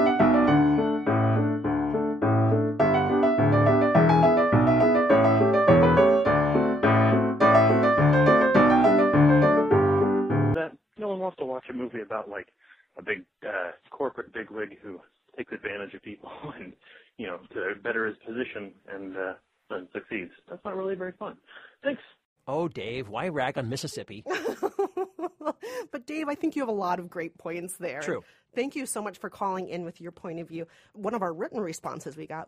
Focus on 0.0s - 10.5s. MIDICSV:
0, 0, Header, 1, 2, 480
1, 0, Start_track
1, 0, Tempo, 576369
1, 413, Time_signature, 2, 2, 24, 8
1, 8781, End_track
2, 0, Start_track
2, 0, Title_t, "Upright piano"
2, 0, Program_c, 0, 0
2, 49, Note_on_c, 0, 78, 67
2, 161, Note_on_c, 0, 76, 73
2, 164, Note_on_c, 0, 47, 67
2, 165, Note_on_c, 0, 35, 70
2, 171, Note_off_c, 0, 78, 0
2, 280, Note_on_c, 0, 74, 60
2, 287, Note_off_c, 0, 76, 0
2, 360, Note_off_c, 0, 35, 0
2, 360, Note_off_c, 0, 47, 0
2, 393, Note_on_c, 0, 78, 68
2, 395, Note_on_c, 0, 38, 55
2, 396, Note_on_c, 0, 50, 65
2, 406, Note_off_c, 0, 74, 0
2, 608, Note_off_c, 0, 38, 0
2, 608, Note_off_c, 0, 50, 0
2, 643, Note_on_c, 0, 57, 43
2, 648, Note_on_c, 0, 62, 41
2, 650, Note_on_c, 0, 69, 41
2, 778, Note_off_c, 0, 57, 0
2, 782, Note_off_c, 0, 62, 0
2, 783, Note_off_c, 0, 69, 0
2, 886, Note_on_c, 0, 45, 59
2, 887, Note_on_c, 0, 33, 62
2, 1094, Note_off_c, 0, 33, 0
2, 1094, Note_off_c, 0, 45, 0
2, 1128, Note_on_c, 0, 57, 39
2, 1132, Note_on_c, 0, 62, 42
2, 1134, Note_on_c, 0, 69, 41
2, 1262, Note_off_c, 0, 57, 0
2, 1265, Note_off_c, 0, 62, 0
2, 1266, Note_off_c, 0, 69, 0
2, 1366, Note_on_c, 0, 38, 54
2, 1366, Note_on_c, 0, 50, 58
2, 1573, Note_off_c, 0, 38, 0
2, 1573, Note_off_c, 0, 50, 0
2, 1610, Note_on_c, 0, 57, 34
2, 1614, Note_on_c, 0, 62, 37
2, 1615, Note_on_c, 0, 69, 41
2, 1743, Note_off_c, 0, 57, 0
2, 1746, Note_off_c, 0, 62, 0
2, 1746, Note_off_c, 0, 69, 0
2, 1746, Note_off_c, 0, 78, 0
2, 1846, Note_on_c, 0, 45, 56
2, 1850, Note_on_c, 0, 33, 57
2, 2054, Note_off_c, 0, 45, 0
2, 2056, Note_off_c, 0, 33, 0
2, 2090, Note_on_c, 0, 57, 35
2, 2091, Note_on_c, 0, 62, 33
2, 2095, Note_on_c, 0, 69, 39
2, 2224, Note_off_c, 0, 57, 0
2, 2224, Note_off_c, 0, 62, 0
2, 2227, Note_off_c, 0, 69, 0
2, 2328, Note_on_c, 0, 76, 78
2, 2330, Note_on_c, 0, 31, 58
2, 2330, Note_on_c, 0, 43, 60
2, 2447, Note_on_c, 0, 78, 64
2, 2452, Note_off_c, 0, 76, 0
2, 2537, Note_off_c, 0, 31, 0
2, 2537, Note_off_c, 0, 43, 0
2, 2574, Note_on_c, 0, 59, 43
2, 2578, Note_on_c, 0, 62, 42
2, 2580, Note_on_c, 0, 67, 48
2, 2679, Note_off_c, 0, 78, 0
2, 2688, Note_on_c, 0, 76, 76
2, 2706, Note_off_c, 0, 59, 0
2, 2709, Note_off_c, 0, 62, 0
2, 2711, Note_off_c, 0, 67, 0
2, 2814, Note_on_c, 0, 26, 66
2, 2814, Note_on_c, 0, 38, 60
2, 2919, Note_off_c, 0, 76, 0
2, 2933, Note_on_c, 0, 74, 70
2, 3018, Note_off_c, 0, 38, 0
2, 3019, Note_off_c, 0, 26, 0
2, 3050, Note_on_c, 0, 76, 75
2, 3053, Note_on_c, 0, 59, 45
2, 3054, Note_off_c, 0, 74, 0
2, 3057, Note_on_c, 0, 62, 43
2, 3063, Note_on_c, 0, 67, 41
2, 3172, Note_off_c, 0, 76, 0
2, 3174, Note_on_c, 0, 74, 67
2, 3185, Note_off_c, 0, 59, 0
2, 3188, Note_off_c, 0, 62, 0
2, 3192, Note_off_c, 0, 67, 0
2, 3286, Note_on_c, 0, 76, 78
2, 3289, Note_on_c, 0, 40, 70
2, 3290, Note_on_c, 0, 28, 62
2, 3294, Note_off_c, 0, 74, 0
2, 3407, Note_on_c, 0, 80, 77
2, 3410, Note_off_c, 0, 76, 0
2, 3495, Note_off_c, 0, 28, 0
2, 3495, Note_off_c, 0, 40, 0
2, 3521, Note_on_c, 0, 76, 80
2, 3527, Note_on_c, 0, 64, 44
2, 3528, Note_on_c, 0, 59, 39
2, 3530, Note_off_c, 0, 80, 0
2, 3535, Note_on_c, 0, 68, 44
2, 3638, Note_on_c, 0, 74, 74
2, 3647, Note_off_c, 0, 76, 0
2, 3661, Note_off_c, 0, 64, 0
2, 3662, Note_off_c, 0, 59, 0
2, 3667, Note_off_c, 0, 68, 0
2, 3765, Note_on_c, 0, 35, 67
2, 3767, Note_on_c, 0, 47, 64
2, 3837, Note_off_c, 0, 74, 0
2, 3888, Note_on_c, 0, 76, 75
2, 3973, Note_off_c, 0, 35, 0
2, 3974, Note_off_c, 0, 47, 0
2, 3987, Note_off_c, 0, 76, 0
2, 3999, Note_on_c, 0, 76, 77
2, 4003, Note_on_c, 0, 59, 47
2, 4008, Note_on_c, 0, 64, 42
2, 4013, Note_on_c, 0, 68, 43
2, 4119, Note_on_c, 0, 74, 72
2, 4126, Note_off_c, 0, 76, 0
2, 4138, Note_off_c, 0, 59, 0
2, 4141, Note_off_c, 0, 64, 0
2, 4145, Note_off_c, 0, 68, 0
2, 4243, Note_on_c, 0, 73, 77
2, 4246, Note_off_c, 0, 74, 0
2, 4248, Note_on_c, 0, 33, 63
2, 4248, Note_on_c, 0, 45, 73
2, 4366, Note_on_c, 0, 76, 81
2, 4368, Note_off_c, 0, 73, 0
2, 4453, Note_off_c, 0, 33, 0
2, 4453, Note_off_c, 0, 45, 0
2, 4495, Note_on_c, 0, 57, 51
2, 4497, Note_on_c, 0, 61, 46
2, 4499, Note_on_c, 0, 67, 53
2, 4559, Note_off_c, 0, 76, 0
2, 4608, Note_on_c, 0, 74, 80
2, 4625, Note_off_c, 0, 57, 0
2, 4627, Note_off_c, 0, 61, 0
2, 4628, Note_off_c, 0, 67, 0
2, 4727, Note_on_c, 0, 73, 88
2, 4729, Note_off_c, 0, 74, 0
2, 4731, Note_on_c, 0, 40, 71
2, 4733, Note_on_c, 0, 28, 72
2, 4848, Note_off_c, 0, 73, 0
2, 4853, Note_on_c, 0, 71, 77
2, 4934, Note_off_c, 0, 40, 0
2, 4935, Note_off_c, 0, 28, 0
2, 4970, Note_on_c, 0, 73, 84
2, 4971, Note_off_c, 0, 71, 0
2, 4978, Note_on_c, 0, 57, 55
2, 4979, Note_on_c, 0, 61, 51
2, 4982, Note_on_c, 0, 67, 50
2, 5107, Note_off_c, 0, 57, 0
2, 5108, Note_off_c, 0, 61, 0
2, 5110, Note_off_c, 0, 67, 0
2, 5161, Note_off_c, 0, 73, 0
2, 5204, Note_on_c, 0, 74, 79
2, 5210, Note_on_c, 0, 50, 79
2, 5211, Note_on_c, 0, 38, 73
2, 5413, Note_off_c, 0, 50, 0
2, 5414, Note_off_c, 0, 38, 0
2, 5446, Note_on_c, 0, 57, 51
2, 5447, Note_on_c, 0, 60, 52
2, 5453, Note_on_c, 0, 66, 60
2, 5578, Note_off_c, 0, 57, 0
2, 5579, Note_off_c, 0, 60, 0
2, 5584, Note_off_c, 0, 66, 0
2, 5688, Note_on_c, 0, 33, 80
2, 5690, Note_on_c, 0, 45, 81
2, 5891, Note_off_c, 0, 33, 0
2, 5891, Note_off_c, 0, 74, 0
2, 5892, Note_off_c, 0, 45, 0
2, 5925, Note_on_c, 0, 57, 50
2, 5930, Note_on_c, 0, 60, 49
2, 5934, Note_on_c, 0, 66, 54
2, 6057, Note_off_c, 0, 57, 0
2, 6061, Note_off_c, 0, 60, 0
2, 6064, Note_off_c, 0, 66, 0
2, 6166, Note_on_c, 0, 74, 98
2, 6171, Note_on_c, 0, 33, 68
2, 6171, Note_on_c, 0, 45, 80
2, 6283, Note_on_c, 0, 76, 94
2, 6286, Note_off_c, 0, 74, 0
2, 6372, Note_off_c, 0, 33, 0
2, 6373, Note_off_c, 0, 45, 0
2, 6406, Note_on_c, 0, 57, 53
2, 6409, Note_on_c, 0, 60, 51
2, 6412, Note_on_c, 0, 66, 59
2, 6512, Note_off_c, 0, 76, 0
2, 6520, Note_on_c, 0, 74, 88
2, 6537, Note_off_c, 0, 57, 0
2, 6540, Note_off_c, 0, 60, 0
2, 6542, Note_off_c, 0, 66, 0
2, 6640, Note_on_c, 0, 38, 73
2, 6642, Note_on_c, 0, 50, 75
2, 6750, Note_off_c, 0, 74, 0
2, 6770, Note_on_c, 0, 72, 82
2, 6846, Note_off_c, 0, 38, 0
2, 6847, Note_off_c, 0, 50, 0
2, 6880, Note_on_c, 0, 74, 90
2, 6885, Note_on_c, 0, 57, 53
2, 6887, Note_off_c, 0, 72, 0
2, 6888, Note_on_c, 0, 60, 50
2, 6891, Note_on_c, 0, 66, 53
2, 7002, Note_off_c, 0, 74, 0
2, 7004, Note_on_c, 0, 72, 80
2, 7017, Note_off_c, 0, 57, 0
2, 7019, Note_off_c, 0, 60, 0
2, 7021, Note_off_c, 0, 66, 0
2, 7115, Note_on_c, 0, 74, 90
2, 7119, Note_on_c, 0, 35, 65
2, 7119, Note_on_c, 0, 47, 80
2, 7124, Note_off_c, 0, 72, 0
2, 7240, Note_off_c, 0, 74, 0
2, 7245, Note_on_c, 0, 79, 84
2, 7325, Note_off_c, 0, 35, 0
2, 7325, Note_off_c, 0, 47, 0
2, 7361, Note_on_c, 0, 76, 90
2, 7364, Note_off_c, 0, 79, 0
2, 7367, Note_on_c, 0, 55, 42
2, 7372, Note_on_c, 0, 59, 47
2, 7375, Note_on_c, 0, 62, 51
2, 7482, Note_on_c, 0, 74, 70
2, 7483, Note_off_c, 0, 76, 0
2, 7499, Note_off_c, 0, 55, 0
2, 7502, Note_off_c, 0, 59, 0
2, 7504, Note_off_c, 0, 62, 0
2, 7604, Note_on_c, 0, 38, 70
2, 7607, Note_on_c, 0, 50, 75
2, 7712, Note_off_c, 0, 74, 0
2, 7735, Note_on_c, 0, 72, 73
2, 7809, Note_off_c, 0, 38, 0
2, 7811, Note_off_c, 0, 50, 0
2, 7843, Note_on_c, 0, 74, 79
2, 7848, Note_on_c, 0, 54, 41
2, 7851, Note_off_c, 0, 72, 0
2, 7854, Note_on_c, 0, 57, 42
2, 7854, Note_on_c, 0, 62, 47
2, 7966, Note_off_c, 0, 74, 0
2, 7967, Note_on_c, 0, 69, 61
2, 7981, Note_off_c, 0, 54, 0
2, 7985, Note_off_c, 0, 57, 0
2, 7985, Note_off_c, 0, 62, 0
2, 8082, Note_on_c, 0, 67, 61
2, 8085, Note_on_c, 0, 43, 63
2, 8088, Note_on_c, 0, 31, 58
2, 8089, Note_off_c, 0, 69, 0
2, 8293, Note_off_c, 0, 43, 0
2, 8294, Note_off_c, 0, 31, 0
2, 8330, Note_on_c, 0, 55, 41
2, 8335, Note_on_c, 0, 59, 42
2, 8338, Note_on_c, 0, 62, 41
2, 8463, Note_off_c, 0, 55, 0
2, 8467, Note_off_c, 0, 59, 0
2, 8469, Note_off_c, 0, 62, 0
2, 8576, Note_on_c, 0, 26, 59
2, 8576, Note_on_c, 0, 38, 57
2, 8781, Note_off_c, 0, 26, 0
2, 8781, Note_off_c, 0, 38, 0
2, 8781, Note_off_c, 0, 67, 0
2, 8781, End_track
0, 0, End_of_file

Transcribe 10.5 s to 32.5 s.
that, no one wants to watch a movie about like a big uh, corporate bigwig who takes advantage of people and you know to better his position and uh, and succeeds. That's not really very fun. Thanks. Oh, Dave, why rag on Mississippi? But Dave, I think you have a lot of great points there. True. Thank you so much for calling in with your point of view. One of our written responses we got